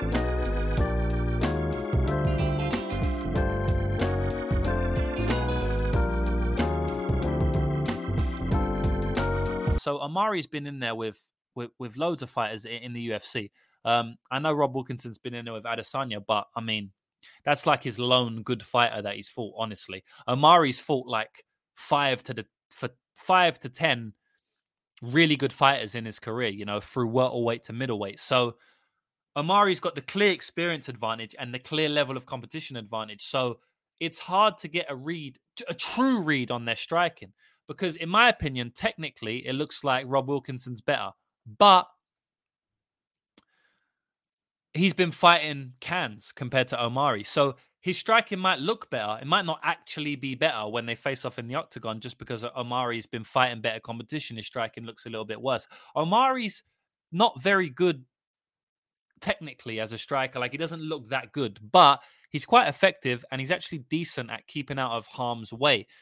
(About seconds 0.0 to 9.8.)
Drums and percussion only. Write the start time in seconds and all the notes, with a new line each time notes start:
0.12 finger snap, snare, closed hi-hat
0.46 closed hi-hat
0.63 closed hi-hat
0.77 kick, closed hi-hat
1.10 closed hi-hat
1.41 finger snap, snare, closed hi-hat
1.72 snare, closed hi-hat
1.93 kick
2.07 closed hi-hat
2.25 kick
2.39 kick, closed hi-hat
2.71 finger snap, snare, closed hi-hat
3.02 kick, open hi-hat
3.21 closed hi-hat
3.36 kick, closed hi-hat
3.68 kick, closed hi-hat
3.99 finger snap, snare, closed hi-hat
4.30 closed hi-hat
4.51 kick
4.65 closed hi-hat
4.96 kick, closed hi-hat
5.28 finger snap, snare, closed hi-hat
5.61 open hi-hat
5.79 closed hi-hat
5.93 kick, closed hi-hat
6.26 closed hi-hat
6.57 finger snap, snare, closed hi-hat
6.88 snare, closed hi-hat
7.09 kick
7.22 closed hi-hat
7.41 kick
7.54 kick, closed hi-hat
7.86 finger snap, snare, closed hi-hat
8.18 kick, open hi-hat
8.37 closed hi-hat
8.51 kick, closed hi-hat
8.84 kick, closed hi-hat
9.02 closed hi-hat
9.15 finger snap, snare, closed hi-hat
9.37 snare
9.46 closed hi-hat
9.67 kick, snare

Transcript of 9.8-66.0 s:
So Omari's been in there with with, with loads of fighters in the UFC. Um, I know Rob Wilkinson's been in there with Adesanya, but I mean, that's like his lone good fighter that he's fought. Honestly, Omari's fought like five to the for five to ten really good fighters in his career. You know, through welterweight to middleweight. So Omari's got the clear experience advantage and the clear level of competition advantage. So it's hard to get a read, a true read on their striking. Because, in my opinion, technically, it looks like Rob Wilkinson's better. But he's been fighting cans compared to Omari. So his striking might look better. It might not actually be better when they face off in the octagon just because Omari's been fighting better competition. His striking looks a little bit worse. Omari's not very good technically as a striker. Like he doesn't look that good, but he's quite effective and he's actually decent at keeping out of harm's way.